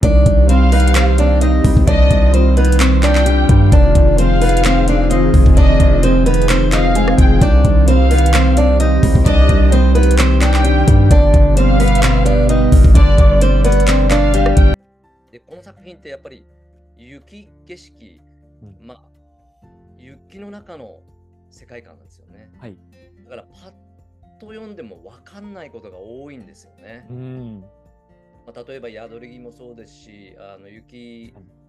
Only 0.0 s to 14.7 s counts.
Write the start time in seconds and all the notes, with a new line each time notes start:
0.02 C2 D#3 C4 D4 G4 D5, kick, closed hi-hat
0.26 C2, kick, closed hi-hat
0.49 G3 C4 C5 F5, closed hi-hat
0.72 B3 D#4 B4, closed hi-hat, open hi-hat
0.80 closed hi-hat
0.88 closed hi-hat
0.95 D#3 C4 C5, clap, closed hi-hat
1.18 C4 D4 D5, closed hi-hat
1.41 D#4 D#5, closed hi-hat
1.64 C2 G3, kick, open hi-hat
1.77 C2, kick
1.87 C2 D#3 D4 F4 D5 D#5, kick, closed hi-hat
2.11 C2, kick, closed hi-hat
2.34 G3 C4 C5, closed hi-hat
2.57 B3 D#4 B4, closed hi-hat
2.65 closed hi-hat
2.72 closed hi-hat
2.80 D#3 C4 C5, clap, closed hi-hat
3.03 D4 D5 G5, clap, closed hi-hat
3.15 clap
3.26 G3 D4 G4, closed hi-hat
3.49 G2 G3, kick, closed hi-hat
3.72 F1 D#3 C4 D4 G#4 D5, kick, closed hi-hat
3.95 F1, kick, closed hi-hat
4.18 F3 C4 C5 F5, closed hi-hat
4.41 B3 D#4 B4, closed hi-hat, open hi-hat
4.49 closed hi-hat
4.57 closed hi-hat
4.65 D#3 C4 C5, clap, closed hi-hat
4.87 C4 D4 D5, closed hi-hat
5.10 C4 D#4 D#5, closed hi-hat
5.34 F1 F3, kick, open hi-hat
5.46 F1, kick
5.57 F1 D#3 D4 D5 D#5, kick, closed hi-hat
5.80 F1, kick, closed hi-hat
6.03 F3 C4 C5, closed hi-hat
6.26 B3 D#4 B4, closed hi-hat
6.34 closed hi-hat
6.42 closed hi-hat
6.49 D#3 C4 C5, clap, closed hi-hat
6.72 C4 D#4 D#5 F5, clap, closed hi-hat
6.95 G#3 C4 G#4, closed hi-hat
7.08 cross-stick
7.18 F1 F3 G5, kick, closed hi-hat
7.41 C2 D#3 D4 G4 D5, kick, closed hi-hat
7.65 C2, kick, closed hi-hat
7.88 G3 C4 C5 F5, closed hi-hat
8.11 B3 D#4 B4, closed hi-hat, open hi-hat
8.18 closed hi-hat
8.26 closed hi-hat
8.34 D#3 C4 C5, clap, closed hi-hat
8.57 C4 D4 D5, closed hi-hat
8.80 D#4 D#5, closed hi-hat
9.03 C2 G3, kick, open hi-hat
9.15 C2, kick
9.26 C2 D#3 D4 D5 D#5, kick, closed hi-hat
9.49 C2, kick, closed hi-hat
9.72 G3 C4 C5, closed hi-hat
9.95 B3 D#4 B4, closed hi-hat
10.03 closed hi-hat
10.11 closed hi-hat
10.18 D#3 C4 C5, clap, closed hi-hat
10.41 D4 D5 G5, clap, closed hi-hat
10.54 clap
10.64 G3 D4 G4, closed hi-hat
10.88 G2 G3, kick, closed hi-hat
11.11 G1 B2 D3 G3 B3 D4 D5, kick, closed hi-hat
11.34 G1, kick, closed hi-hat
11.57 G3 C4 C5 F5, closed hi-hat
11.80 B3 B4, closed hi-hat, open hi-hat
11.88 closed hi-hat
11.95 closed hi-hat
12.03 B2 C4 C5, clap, closed hi-hat
12.25 B3 D4 D5, closed hi-hat
12.49 D#4 D#5, closed hi-hat
12.72 G1 G3, kick, open hi-hat
12.84 G1, kick
12.95 G1 D3 D4 D5, kick, closed hi-hat
13.18 G1, kick, closed hi-hat
13.41 G3 C4 C5, closed hi-hat
13.64 B3 B4 D5, closed hi-hat
13.72 closed hi-hat
13.80 closed hi-hat
13.87 D3 C4 C5, clap, closed hi-hat
14.10 D4 D5 F5, clap, closed hi-hat
14.34 G3 D4 G4, closed hi-hat
14.46 cross-stick
14.57 G1 G3 G5, kick, closed hi-hat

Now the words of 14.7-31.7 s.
でこの作品ってやっぱり雪景色、うんまあ雪の中の世界観なんですよねはい。だからパッと読んでも分かんないことが多いんですよね、うん。まあ、例えば宿り木もそうですしあの雪